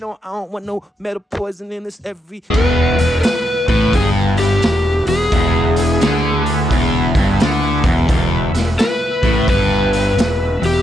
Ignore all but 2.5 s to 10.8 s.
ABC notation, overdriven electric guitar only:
X:1
M:4/4
L:1/8
Q:"Swing" 1/4=87
K:Emix
V:1 name="Overdriven electric guitar" clef=bass
E,, E,, z A,, =G,,2 E,, E,, | E,,2 D,2 E,, =G,, D, E,, | E,, E,, z A,, =G,,2 E,, E,, |]